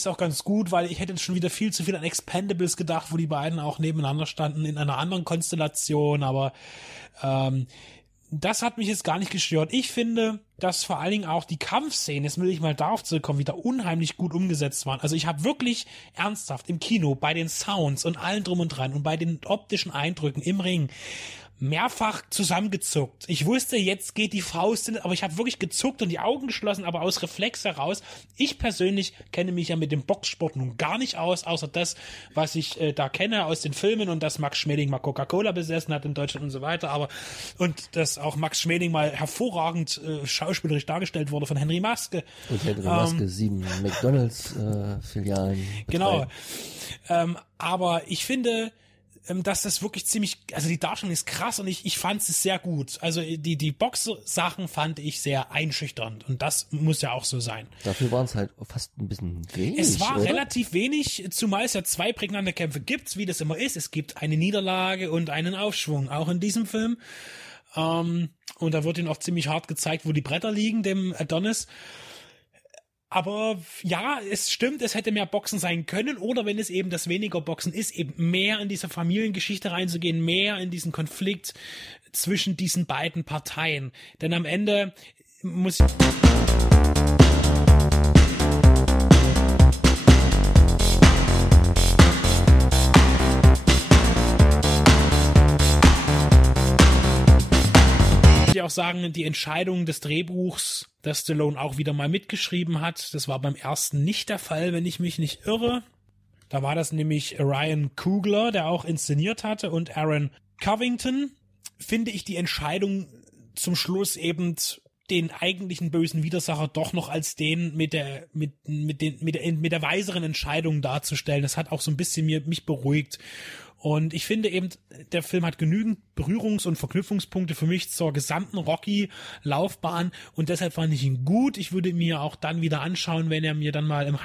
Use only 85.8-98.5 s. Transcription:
85.88 closed hi-hat medium
86.00 86.10 C2 medium
86.00 snare medium
86.00 closed hi-hat medium
86.11 closed hi-hat medium
86.23 86.45 A#1 loud
86.23 kick loud
86.23 snare loud
86.23 closed hi-hat medium
86.36 closed hi-hat medium
86.48 86.69 A#1 medium
86.48 closed hi-hat medium
86.60 closed hi-hat medium
86.72 86.93 D2 loud
86.72 kick loud
86.72 closed hi-hat medium
86.84 closed hi-hat medium
86.96 87.17 D2 medium
86.96 closed hi-hat medium
87.07 closed hi-hat medium
87.19 87.41 D2 medium
87.19 kick loud
87.19 snare loud
87.19 closed hi-hat medium
87.32 closed hi-hat soft
87.44 87.65 D2 medium
87.44 closed hi-hat medium
87.55 closed hi-hat medium
87.67 87.89 D2 medium
87.67 kick loud
87.67 closed hi-hat medium
87.80 closed hi-hat medium
87.92 88.13 D2 loud
87.92 closed hi-hat medium
88.04 closed hi-hat soft
88.15 88.26 D1 loud
88.15 kick loud
88.15 snare loud
88.15 closed hi-hat medium
88.28 closed hi-hat soft
88.40 88.61 D2 loud
88.40 closed hi-hat medium
88.52 closed hi-hat medium
88.64 88.85 C2 loud
88.64 kick loud
88.64 closed hi-hat medium
88.76 closed hi-hat medium
88.88 89.09 C2 loud
88.88 closed hi-hat medium
89.00 closed hi-hat soft
89.11 89.33 C2 medium
89.11 kick loud
89.11 snare loud
89.11 closed hi-hat medium
89.23 closed hi-hat medium
89.36 89.57 C2 medium
89.36 closed hi-hat medium
89.48 closed hi-hat soft
89.59 89.70 C2 medium
89.59 kick loud
89.59 closed hi-hat medium
89.72 closed hi-hat medium
89.84 89.94 C2 medium
89.84 snare medium
89.84 closed hi-hat medium
89.96 closed hi-hat soft
90.07 90.29 C2 medium
90.07 kick loud
90.07 snare loud
90.07 closed hi-hat medium
90.20 closed hi-hat medium
90.32 90.53 G1 medium
90.32 closed hi-hat medium
90.44 closed hi-hat medium
90.56 90.77 F1 loud
90.56 kick loud
90.56 closed hi-hat medium
90.68 closed hi-hat medium
90.79 91.01 F1 medium
90.79 open hi-hat loud
90.92 closed hi-hat medium
91.02 91.25 F1 medium
91.02 kick loud
91.02 snare loud
91.02 clap medium
91.02 closed hi-hat medium
91.16 closed hi-hat soft
91.28 91.49 F1 medium
91.28 open hi-hat loud
91.39 closed hi-hat medium
91.51 91.73 F1 medium
91.51 kick loud
91.51 closed hi-hat medium
91.64 closed hi-hat soft
91.76 91.97 F1 loud
91.76 open hi-hat loud
91.89 closed hi-hat medium
91.99 92.10 F2 loud
91.99 kick loud
91.99 snare loud
91.99 clap loud
91.99 closed hi-hat medium
92.12 closed hi-hat medium
92.24 92.45 F1 loud
92.24 open hi-hat loud
92.35 closed hi-hat medium
92.47 92.69 C2 loud
92.47 kick loud
92.47 closed hi-hat medium
92.60 closed hi-hat medium
92.71 92.93 C2 loud
92.71 open hi-hat loud
92.84 closed hi-hat medium
92.95 93.17 C2 medium
92.95 kick loud
92.95 snare loud
92.95 clap medium
92.95 closed hi-hat medium
93.09 closed hi-hat soft
93.19 93.41 C2 medium
93.19 open hi-hat loud
93.31 closed hi-hat medium
93.43 93.54 C2 medium
93.43 kick loud
93.43 closed hi-hat medium
93.55 closed hi-hat medium
93.67 93.78 C2 medium
93.67 snare medium
93.67 open hi-hat loud
93.79 closed hi-hat medium
93.91 94.13 A#1 loud
93.91 kick loud
93.91 snare loud
93.91 clap loud
93.91 closed hi-hat medium
94.04 closed hi-hat medium
94.16 94.37 A#1 medium
94.16 open hi-hat medium
94.28 closed hi-hat medium
94.39 94.61 D2 loud
94.39 kick loud
94.39 closed hi-hat medium
94.51 closed hi-hat medium
94.63 94.85 D2 medium
94.63 open hi-hat loud
94.76 closed hi-hat medium
94.87 95.09 D2 medium
94.87 kick loud
94.87 snare loud
94.87 clap loud
94.87 closed hi-hat medium
94.99 closed hi-hat medium
95.12 95.33 D2 medium
95.12 open hi-hat loud
95.24 closed hi-hat medium
95.36 95.57 D2 medium
95.36 kick loud
95.36 closed hi-hat medium
95.48 closed hi-hat medium
95.59 95.80 D2 loud
95.59 open hi-hat loud
95.71 closed hi-hat medium
95.83 95.94 D1 loud
95.83 kick loud
95.83 snare loud
95.83 clap medium
95.83 closed hi-hat medium
95.95 closed hi-hat medium
96.08 96.29 D2 loud
96.08 open hi-hat loud
96.20 closed hi-hat medium
96.32 96.53 C2 loud
96.32 kick loud
96.32 closed hi-hat medium
96.44 closed hi-hat medium
96.56 96.77 C2 loud
96.56 open hi-hat loud
96.67 closed hi-hat medium
96.79 97.01 C2 medium
96.79 kick loud
96.79 snare loud
96.79 clap loud
96.79 closed hi-hat medium
96.92 closed hi-hat medium
97.03 97.25 C2 medium
97.03 open hi-hat medium
97.16 closed hi-hat medium
97.27 97.38 C2 medium
97.27 kick loud
97.27 closed hi-hat medium
97.27 high tom medium
97.39 closed hi-hat medium
97.39 high tom medium
97.52 97.62 C2 medium
97.52 snare medium
97.52 open hi-hat loud
97.64 closed hi-hat medium
97.64 mid tom medium
97.75 97.97 C2 loud
97.75 kick loud
97.75 snare loud
97.75 clap loud
97.75 closed hi-hat medium
97.75 mid tom medium
97.87 closed hi-hat medium
98.00 98.21 G1 loud
98.00 mid tom loud
98.00 open hi-hat medium
98.12 closed hi-hat medium
98.12 mid tom medium
98.23 98.45 D#2 loud
98.23 kick loud
98.23 closed hi-hat medium
98.23 crash loud
98.35 closed hi-hat medium
98.35 high tom medium
98.47 98.52 D#2 medium
98.47 open hi-hat loud
98.47 high tom medium

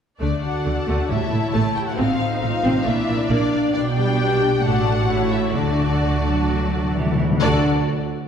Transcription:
0.20 0.29 D2 soft
0.20 0.29 D3 soft
0.20 1.12 D3 soft
0.20 0.42 A3 soft
0.20 0.30 D4 soft
0.20 1.06 D4 soft
0.20 0.41 D5 soft
0.20 1.06 D5 soft
0.20 1.95 A5 soft
0.43 1.12 D4 soft
0.43 1.09 F#4 medium
0.43 1.09 F#5 soft
0.66 0.74 D2 soft
0.66 0.74 D3 soft
0.66 0.74 A3 soft
0.66 2.89 A4 soft
0.87 0.96 D2 soft
0.87 0.95 D3 soft
0.87 1.09 A3 soft
0.87 1.12 D5 soft
1.08 1.17 A1 soft
1.08 1.97 A2 soft
1.08 1.72 A2 medium
1.08 1.18 A2 soft
1.08 1.18 G3 soft
1.08 1.98 E4 soft
1.08 1.55 E4 medium
1.08 1.98 C#5 soft
1.08 1.54 E5 medium
1.30 1.39 A1 soft
1.30 1.41 A2 soft
1.30 1.38 A3 soft
1.30 2.88 A3 soft
1.52 1.62 A1 medium
1.52 1.63 A2 medium
1.52 1.75 A3 medium
1.52 1.65 A4 medium
1.52 2.00 C#5 soft
1.52 1.75 A5 medium
1.75 2.00 E4 soft
1.75 1.88 G4 medium
1.75 1.81 G5 medium
1.87 2.00 F#4 medium
1.87 1.98 F#5 soft
1.97 2.06 A1 medium
1.97 2.89 A2 soft
1.97 2.07 A2 medium
1.97 2.19 C4 medium
1.97 2.86 D#4 soft
1.97 2.41 F4 medium
1.97 2.85 C5 soft
1.97 3.71 F5 soft
1.97 2.41 F5 medium
2.21 2.89 C4 soft
2.41 2.51 A1 soft
2.41 2.51 A2 soft
2.41 2.49 C4 soft
2.41 2.86 F4 medium
2.41 2.89 C5 soft
2.41 2.86 F5 medium
2.63 2.72 A1 medium
2.63 2.73 A2 medium
2.63 2.85 C4 medium
2.63 2.89 D#4 soft
2.85 2.94 A#1 soft
2.85 3.77 A#2 medium
2.85 2.95 A#2 soft
2.85 2.93 A3 soft
2.85 3.74 D4 medium
2.85 3.29 E4 medium
2.85 3.74 D5 medium
2.85 3.31 E5 medium
3.08 3.16 A#1 soft
3.08 3.17 A#2 soft
3.08 3.17 A#3 medium
3.08 3.77 A#3 soft
3.29 3.38 A#1 medium
3.29 3.39 A#2 medium
3.29 3.51 A#3 medium
3.29 3.73 D4 medium
3.29 3.72 D5 medium
3.29 4.20 D5 soft
3.53 4.42 D4 soft
3.73 4.60 B1 medium
3.73 4.61 B2 medium
3.73 4.67 B2 medium
3.73 3.85 D4 medium
3.73 4.61 D4 medium
3.73 3.81 D5 medium
3.73 4.61 D5 medium
3.73 4.60 G5 medium
3.97 4.67 G3 medium
3.97 4.63 G4 medium
3.97 4.63 G5 medium
4.21 4.87 D5 soft
4.43 4.86 D4 soft
4.62 5.55 A1 medium
4.62 5.09 A2 medium
4.62 5.56 A2 medium
4.62 5.09 A3 medium
4.62 5.09 D4 medium
4.62 5.31 F#4 medium
4.62 5.08 D5 medium
4.62 5.32 F#5 medium
4.62 5.08 A5 medium
4.88 5.12 D4 soft
4.88 5.12 D5 soft
5.09 5.58 A2 medium
5.09 5.54 A3 soft
5.09 5.55 E4 soft
5.09 5.55 C#5 medium
5.09 5.53 A5 soft
5.32 5.56 E4 medium
5.32 5.58 E4 soft
5.32 5.58 C#5 soft
5.32 5.55 E5 medium
5.54 7.22 D2 soft
5.54 5.97 D3 soft
5.54 7.36 D3 soft
5.54 7.19 A3 soft
5.54 6.93 D4 medium
5.54 7.23 F#4 soft
5.54 7.22 D5 soft
5.54 6.93 D5 medium
5.54 7.19 A5 soft
5.63 5.69 D3 soft
5.71 5.77 D3 soft
5.78 5.86 D3 soft
5.78 6.70 A3 soft
5.87 5.93 D3 soft
5.94 6.00 D3 soft
6.01 6.07 D3 soft
6.01 6.24 D3 medium
6.01 6.94 D5 soft
6.09 6.15 D3 soft
6.24 6.32 D3 soft
6.24 6.96 F#3 medium
6.24 7.18 F#4 soft
6.34 6.42 D3 soft
6.43 6.50 D3 soft
6.48 6.58 D3 medium
6.48 7.41 D4 soft
6.59 6.66 D3 medium
6.67 6.74 D3 medium
6.71 7.39 A3 soft
6.76 6.83 D3 medium
6.84 6.90 D3 medium
6.91 6.98 D3 medium
6.91 7.41 D5 soft
6.96 7.05 D3 medium
6.96 7.43 E3 soft
7.06 7.14 D3 medium
7.15 7.22 D3 medium
7.19 7.30 D3 medium
7.19 7.41 F#4 soft
7.31 7.38 D3 medium
7.37 7.69 D3 medium
7.37 7.69 A3 medium
7.41 7.70 D2 medium
7.41 7.70 D3 medium
7.41 7.66 D3 medium
7.41 7.69 D4 medium
7.41 7.63 D4 medium
7.41 7.69 F#4 medium
7.41 7.70 F#4 medium
7.41 7.71 A4 medium
7.41 7.70 D5 medium
7.41 7.70 A5 medium
7.45 7.69 D5 medium
7.45 7.70 F#5 medium

